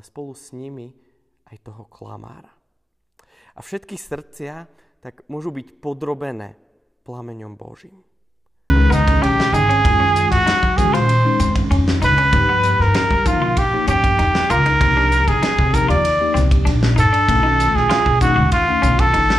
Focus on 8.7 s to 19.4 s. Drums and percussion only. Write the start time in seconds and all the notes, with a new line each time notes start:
8.92 snare, hi-hat pedal, ride
9.08 kick, ride
9.23 ride
9.40 snare
9.54 hi-hat pedal, ride
9.70 ride
9.85 kick, ride
10.16 hi-hat pedal, ride
10.32 kick, snare, ride
10.47 snare, ride
10.63 kick
10.78 kick, hi-hat pedal, ride
10.95 snare, ride
11.09 ride
11.40 hi-hat pedal, ride
11.55 kick, ride
11.71 ride
11.88 snare
12.02 hi-hat pedal, ride
12.18 ride
12.33 kick, ride
12.63 hi-hat pedal, ride
12.81 snare
12.94 snare, ride
13.11 kick
13.26 kick, hi-hat pedal, ride
13.57 kick, ride
13.88 hi-hat pedal, ride
14.04 kick, ride
14.19 snare, ride
14.35 snare
14.50 hi-hat pedal, ride
14.66 ride
14.81 kick, ride
15.12 hi-hat pedal, ride
15.28 kick, ride
15.43 snare, ride
15.59 kick
15.74 kick, hi-hat pedal, ride
15.90 ride
16.05 ride
16.36 snare, hi-hat pedal, ride
16.51 kick, ride
16.67 snare, ride
16.83 snare
16.98 hi-hat pedal, ride
17.14 ride
17.29 kick, ride
17.60 hi-hat pedal, ride
17.77 snare
17.90 snare, ride
18.06 kick
18.21 kick, hi-hat pedal, ride
18.52 kick, ride
18.83 hi-hat pedal, ride
18.99 kick, ride
19.14 ride
19.30 snare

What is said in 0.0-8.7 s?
spolu s nimi aj toho klamára. A všetky srdcia tak môžu byť podrobené plameňom Božím.